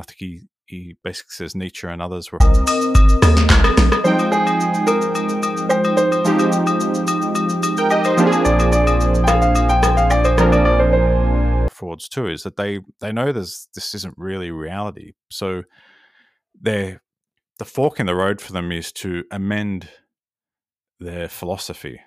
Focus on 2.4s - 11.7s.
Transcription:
2.40 2.64 C2 loud
2.40 4.01 C4 medium
2.40 4.01 A#4 medium
2.40 4.01 D#5 medium
2.40 kick loud
2.40 low woodblock medium
2.40 shaker medium
2.54 shaker medium
2.67 open hi-hat medium
2.67 high agogo medium
2.67 shaker loud
2.81 shaker medium
2.95 kick loud
2.95 high agogo medium
2.95 shaker medium
3.09 shaker medium
3.22 3.48 D#2 medium
3.22 cross-stick loud
3.22 open hi-hat medium
3.22 high agogo medium
3.22 shaker medium
3.37 snare medium
3.37 shaker medium
3.50 3.63 C2 medium
3.50 kick loud
3.50 snare medium
3.50 clap medium
3.50 shaker medium
3.64 cross-stick loud
3.64 high agogo medium
3.64 shaker medium
3.77 3.91 A#1 loud
3.77 cross-stick medium
3.77 snare medium
3.77 open hi-hat medium
3.77 shaker medium
3.92 cross-stick loud
3.92 high agogo medium
3.92 shaker medium
4.04 6.21 F3 medium
4.04 8.14 F3 medium
4.04 4.12 G3 soft
4.04 8.14 G#3 medium
4.04 6.22 C4 medium
4.04 8.14 D#4 medium
4.04 6.22 D#4 medium
4.04 4.33 C5 loud
4.04 8.14 G5 medium
4.04 6.22 G5 medium
4.04 shaker medium
4.12 6.24 G#3 medium
4.19 high agogo medium
4.19 shaker medium
4.32 4.89 G#4 loud
4.32 shaker medium
4.47 high agogo medium
4.47 shaker medium
4.61 shaker medium
4.74 shaker medium
4.87 5.72 A#4 medium
4.87 high agogo medium
4.87 shaker loud
5.02 shaker medium
5.15 high agogo medium
5.15 shaker medium
5.29 shaker soft
5.43 high agogo medium
5.43 shaker medium
5.57 shaker soft
5.69 5.95 C5 medium
5.69 low woodblock medium
5.69 shaker medium
5.84 high agogo medium
5.84 shaker soft
5.97 6.49 C5 loud
5.97 shaker medium
6.12 high agogo medium
6.12 shaker medium
6.25 8.14 F3 medium
6.25 8.14 G#3 medium
6.25 8.14 C4 medium
6.25 7.61 D#4 medium
6.25 7.61 G4 medium
6.25 shaker medium
6.39 high agogo medium
6.39 shaker medium
6.52 shaker medium
6.67 high agogo medium
6.67 shaker medium
6.81 shaker medium
6.95 shaker soft
7.07 high agogo medium
7.07 shaker medium
7.22 shaker medium
7.35 high agogo medium
7.35 shaker medium
7.49 shaker medium
7.63 high agogo medium
7.63 shaker medium
7.77 7.90 A#4 medium
7.77 7.90 G5 medium
7.77 shaker soft
7.90 8.05 G4 medium
7.90 8.04 D#5 medium
7.90 low woodblock medium
7.90 shaker medium
8.04 8.32 D#4 medium
8.04 8.31 C5 medium
8.04 high agogo medium
8.04 shaker medium
8.17 10.34 F3 medium
8.17 10.34 A#3 medium
8.17 10.34 C4 medium
8.17 11.68 D4 medium
8.17 10.35 D4 medium
8.17 8.26 G4 medium
8.17 11.68 C5 medium
8.17 11.68 G#5 medium
8.17 shaker medium
8.26 10.38 G#4 medium
8.32 high agogo medium
8.32 shaker medium
8.45 11.68 A#1 medium
8.45 8.71 D5 medium
8.45 shaker medium
8.60 high agogo medium
8.60 shaker medium
8.72 9.26 D5 medium
8.72 shaker medium
8.87 high agogo medium
8.87 shaker medium
9.01 shaker medium
9.15 shaker soft
9.24 9.40 F5 medium
9.24 9.28 G5 medium
9.24 cross-stick medium
9.24 shaker loud
9.28 high agogo medium
9.42 9.70 F5 medium
9.42 shaker medium
9.55 high agogo medium
9.55 shaker medium
9.69 9.98 G5 medium
9.69 shaker medium
9.83 cross-stick medium
9.83 high agogo medium
9.83 shaker medium
9.97 10.11 F5 loud
9.97 shaker soft
10.10 10.25 D5 medium
10.10 low woodblock medium
10.10 shaker medium
10.24 10.53 C5 medium
10.24 high agogo medium
10.24 shaker soft
10.38 11.68 F3 medium
10.38 11.68 A#3 medium
10.38 11.68 C4 medium
10.38 11.68 D4 medium
10.38 11.68 A#4 medium
10.38 cross-stick medium
10.38 shaker medium
10.52 10.64 D5 medium
10.52 high agogo medium
10.52 shaker medium
10.65 10.80 D5 loud
10.79 10.91 C5 medium
10.93 11.68 C5 medium

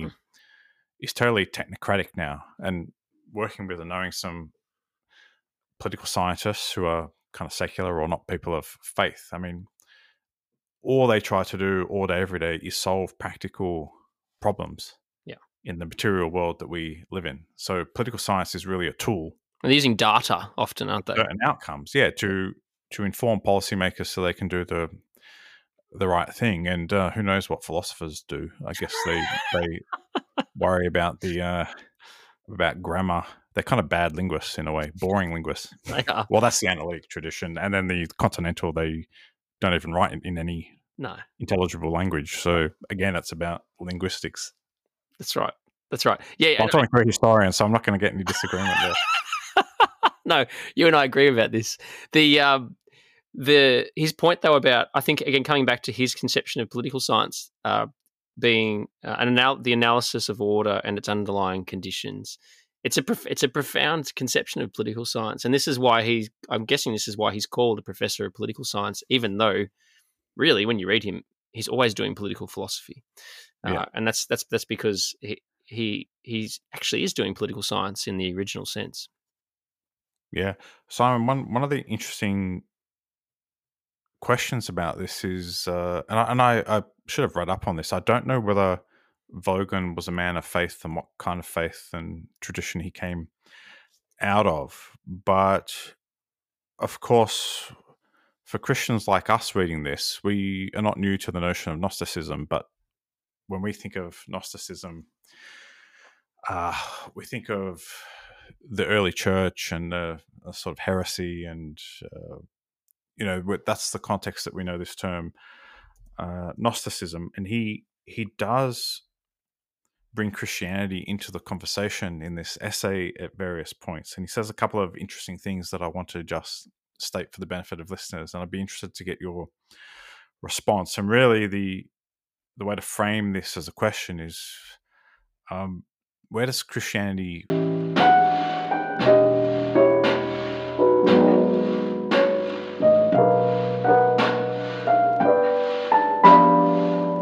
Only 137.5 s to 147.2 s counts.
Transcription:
137.50 137.92 A1 medium
137.50 141.06 E3 medium
137.50 141.07 G3 soft
137.50 141.08 C#4 soft
137.50 138.98 G4 medium
137.50 139.04 D#5 soft
137.96 138.95 G#1 medium
137.96 brush sweep soft
137.96 snare soft
137.96 hi-hat pedal soft
138.00 138.65 F#5 medium
138.71 139.03 G5 medium
138.99 141.03 E1 medium
138.99 brush sweep soft
138.99 snare soft
139.05 139.74 G4 soft
139.05 139.69 D#5 medium
139.75 141.05 E4 soft
139.75 141.06 G4 soft
139.75 140.72 C#5 medium
140.03 brush sweep soft
140.03 snare soft
140.03 hi-hat pedal soft
140.78 141.12 D#4 soft
140.78 142.80 F#4 soft
140.78 141.76 B4 medium
141.02 142.77 G#1 medium
141.02 145.19 F#3 medium
141.06 145.21 G#3 soft
141.06 145.22 B3 soft
141.06 brush sweep soft
141.06 snare soft
141.14 145.24 D#4 medium
142.11 142.84 C#5 medium
142.11 brush sweep soft
142.11 snare soft
142.11 hi-hat pedal soft
142.80 143.11 A1 soft
142.80 143.12 D#5 medium
143.12 145.16 B1 medium
143.12 143.81 F5 medium
143.12 brush sweep soft
143.18 143.87 A#4 soft
143.18 143.87 B4 soft
143.84 145.18 A#4 soft
143.84 144.84 F#5 medium
143.88 145.19 B4 soft
144.18 brush sweep soft
144.18 snare soft
144.18 hi-hat pedal soft
144.87 145.18 F5 medium
145.20 147.21 G1 medium
145.20 145.87 G5 medium
145.20 brush sweep soft
145.25 147.21 B4 medium
145.25 146.26 D5 medium
145.92 146.22 A5 medium
146.23 147.21 F3 soft
146.23 147.21 G3 soft
146.23 147.21 B3 soft
146.23 147.21 D4 soft
146.23 147.21 B5 medium
146.23 brush sweep soft
146.23 snare soft
146.23 hi-hat pedal soft
146.28 147.21 D5 medium
146.28 147.21 F5 medium

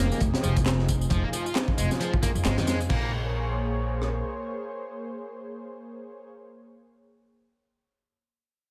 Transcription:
0.00 2.86 F3 medium
0.00 0.20 A#3 medium
0.00 2.86 D#4 medium
0.00 0.86 G4 medium
0.00 2.86 G#4 medium
0.11 snare soft
0.11 tambourine soft
0.20 0.31 F1 loud
0.20 kick medium
0.20 closed hi-hat medium
0.20 tambourine soft
0.34 snare loud
0.34 closed hi-hat medium
0.42 1.06 F1 loud
0.42 0.56 F3 medium
0.42 snare soft
0.42 tambourine medium
0.56 kick medium
0.56 closed hi-hat medium
0.56 tambourine soft
0.66 snare loud
0.66 clap loud
0.66 closed hi-hat medium
0.66 tambourine soft
0.79 snare soft
0.88 2.88 F4 medium
0.88 kick medium
0.88 closed hi-hat medium
0.88 tambourine medium
1.01 tambourine soft
1.10 1.20 F1 loud
1.10 1.23 F3 loud
1.10 kick loud
1.10 closed hi-hat medium
1.10 tambourine soft
1.23 1.28 A#3 medium
1.33 1.45 F3 medium
1.33 closed hi-hat medium
1.33 tambourine medium
1.46 1.54 F4 medium
1.46 tambourine soft
1.55 snare loud
1.55 clap loud
1.55 closed hi-hat medium
1.55 tambourine soft
1.68 kick loud
1.77 1.87 F1 medium
1.77 1.89 G#3 loud
1.77 closed hi-hat medium
1.77 tambourine medium
1.91 snare soft
1.91 tambourine soft
2.00 2.12 F3 loud
2.00 closed hi-hat medium
2.00 tambourine soft
2.14 kick loud
2.22 2.29 A#3 loud
2.22 kick medium
2.22 closed hi-hat medium
2.22 tambourine medium
2.35 2.42 F2 loud
2.35 tambourine soft
2.45 2.54 G#1 loud
2.45 2.56 G#3 medium
2.45 snare loud
2.45 clap loud
2.45 closed hi-hat medium
2.45 tambourine soft
2.57 2.86 F2 medium
2.57 2.66 D#3 medium
2.57 snare loud
2.57 closed hi-hat medium
2.67 2.78 G#3 loud
2.67 snare loud
2.67 closed hi-hat medium
2.67 tambourine medium
2.80 tambourine soft
2.89 4.20 A#1 loud
2.89 3.10 A#3 medium
2.89 6.29 A#3 medium
2.89 6.29 G#4 medium
2.89 6.29 C5 medium
2.89 6.29 C#5 medium
2.89 kick loud
2.89 crash medium
4.02 cross-stick medium

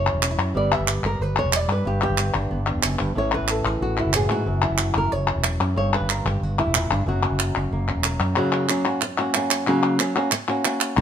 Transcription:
0.00 0.10 F#1 medium
0.00 0.55 F#2 medium
0.00 0.56 C#5 loud
0.06 clap soft
0.13 0.34 E1 medium
0.22 0.31 C#4 soft
0.22 clap medium
0.31 0.55 E4 soft
0.38 0.52 F#2 medium
0.38 clap soft
0.55 0.76 G1 medium
0.55 1.83 G3 medium
0.55 2.51 B3 soft
0.55 1.06 G4 soft
0.55 0.72 D5 loud
0.72 0.89 E5 loud
0.79 1.00 G1 medium
0.88 1.37 D5 loud
0.88 clap medium
1.03 1.17 G1 medium
1.03 1.22 A#4 medium
1.19 1.41 G1 medium
1.19 1.70 B4 loud
1.36 1.56 C#5 loud
1.36 clap soft
1.44 1.65 E1 medium
1.53 1.87 D5 loud
1.53 clap medium
1.68 1.82 G2 medium
1.68 2.20 B4 medium
1.68 clap soft
1.85 2.06 G1 medium
1.85 2.82 G2 medium
1.85 2.02 G4 loud
2.01 3.17 G4 loud
2.01 clap soft
2.10 2.31 G1 medium
2.18 clap medium
2.34 2.48 G1 medium
2.34 2.66 D4 soft
2.34 clap soft
2.51 2.72 G1 medium
2.51 3.14 B3 soft
2.66 3.14 D4 soft
2.66 clap soft
2.75 2.82 E1 medium
2.83 2.98 F#1 medium
2.83 2.98 F#2 medium
2.83 clap medium
2.99 3.14 G1 medium
2.99 3.15 G2 medium
2.99 clap soft
3.15 3.37 A1 medium
3.15 4.13 A2 medium
3.15 5.76 E3 soft
3.15 4.45 C#4 soft
3.15 3.67 E4 soft
3.15 3.33 C#5 medium
3.32 3.50 B4 medium
3.32 clap soft
3.41 3.61 A1 medium
3.48 3.82 A4 medium
3.48 clap medium
3.65 3.79 A1 medium
3.65 3.98 G#4 medium
3.65 clap soft
3.81 4.02 A1 medium
3.81 4.31 F#4 medium
3.97 4.15 E4 medium
3.97 clap soft
4.05 4.26 F#1 medium
4.13 4.29 A2 medium
4.13 4.47 G#4 medium
4.13 clap medium
4.29 4.46 G#2 medium
4.29 4.44 A2 medium
4.29 4.80 F#4 medium
4.29 clap soft
4.46 4.67 F#1 medium
4.46 5.76 F#2 medium
4.62 5.12 E4 medium
4.62 clap soft
4.70 4.91 F#1 medium
4.78 4.96 F#4 medium
4.78 clap medium
4.94 5.09 F#1 medium
4.94 5.12 A#4 medium
4.94 clap soft
5.12 5.32 F#1 medium
5.12 5.76 C#5 loud
5.27 clap soft
5.36 5.57 E1 medium
5.44 clap medium
5.60 5.74 F#2 medium
5.60 5.75 C#4 soft
5.60 clap soft
5.76 5.97 G1 medium
5.76 6.74 G2 medium
5.76 5.93 C#5 loud
5.93 6.10 B4 medium
5.93 clap soft
6.00 6.21 G1 medium
6.09 6.27 A#4 medium
6.09 clap medium
6.25 6.39 G1 loud
6.25 6.43 G4 medium
6.41 6.62 G1 medium
6.41 6.91 F#4 loud
6.59 6.75 E4 medium
6.59 clap soft
6.65 6.86 E1 medium
6.74 6.90 A#2 medium
6.74 6.91 E4 medium
6.74 clap medium
6.90 7.04 G1 medium
6.90 7.06 G2 medium
6.90 7.07 D4 medium
6.90 clap soft
7.06 7.27 F#1 medium
7.06 9.67 F#2 medium
7.06 8.35 F#3 soft
7.06 7.71 A#3 soft
7.06 7.22 C#4 soft
7.06 8.04 F#4 medium
7.23 7.55 C#4 soft
7.23 clap soft
7.30 7.51 F#1 medium
7.39 clap medium
7.55 7.69 F#1 medium
7.55 7.88 C#4 soft
7.55 clap soft
7.71 7.92 F#1 medium
7.71 8.35 A#3 soft
7.88 8.36 C#4 soft
7.88 clap soft
7.95 8.16 E1 medium
8.04 8.35 A#4 soft
8.04 clap medium
8.20 8.34 F#2 medium
8.20 clap soft
8.36 8.68 C#3 medium
8.36 8.68 F#3 medium
8.36 8.68 A#3 medium
8.36 8.69 C#4 medium
8.36 8.69 F#4 medium
8.36 clap soft
8.52 clap medium
8.69 8.85 F#3 medium
8.69 8.85 A#3 medium
8.69 8.85 C#4 medium
8.69 8.84 F#4 medium
8.69 clap medium
8.86 9.01 A#3 soft
8.86 9.01 C#4 soft
8.86 9.01 F#4 medium
9.01 muted nylon-string guitar stroke medium
9.01 clap medium
9.18 9.35 A#3 soft
9.18 9.34 C#4 soft
9.18 9.34 F#4 medium
9.18 clap soft
9.34 9.66 A#3 soft
9.34 9.67 C#4 medium
9.34 9.67 F#4 medium
9.34 clap medium
9.51 clap medium
9.67 9.99 C#3 medium
9.67 9.99 F#3 medium
9.67 9.99 A#3 medium
9.67 9.99 C#4 medium
9.67 10.00 F#4 medium
9.67 clap soft
9.99 10.15 F#3 medium
9.99 10.15 A#3 medium
9.99 10.15 C#4 medium
9.99 10.14 F#4 medium
9.99 clap medium
10.16 10.31 A#3 soft
10.16 10.31 C#4 medium
10.16 10.31 F#4 medium
10.16 clap soft
10.31 muted nylon-string guitar stroke medium
10.31 clap medium
10.48 10.65 A#3 soft
10.48 10.64 C#4 medium
10.48 10.64 F#4 medium
10.48 clap soft
10.65 10.97 A#3 soft
10.65 10.97 C#4 medium
10.65 10.97 F#4 medium
10.65 clap medium
10.81 clap medium
10.97 11.01 B1 loud
10.97 muted nylon-string guitar stroke medium
10.97 clap soft

